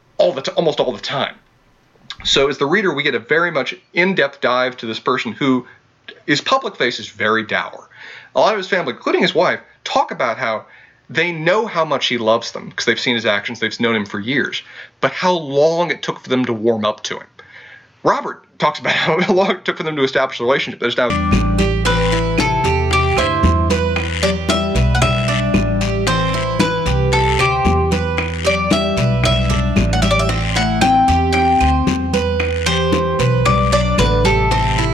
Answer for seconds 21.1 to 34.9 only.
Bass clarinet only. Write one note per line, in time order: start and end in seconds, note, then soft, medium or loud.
21.10 21.82 G3 medium
21.88 22.36 E3 medium
22.40 22.88 C3 medium
22.92 23.16 C3 medium
23.19 23.67 G2 medium
24.23 24.35 F#3 medium
24.49 24.91 G3 medium
24.95 25.01 A3 medium
25.02 26.03 G3 medium
26.07 26.56 E3 medium
26.59 27.08 E3 medium
27.12 27.37 C3 medium
27.39 27.88 C3 medium
28.45 28.69 F#3 medium
28.71 29.20 G3 loud
29.25 29.89 G3 medium
29.93 30.01 A3 medium
30.03 30.11 G3 medium
30.12 30.20 F#3 medium
30.21 30.29 G3 medium
30.55 30.80 A3 medium
30.82 31.31 C4 medium
31.34 32.36 C4 medium
32.66 33.41 E3 medium
33.46 33.70 G3 medium
33.72 33.97 F#3 medium
33.98 34.23 D3 medium
34.25 34.93 C3 medium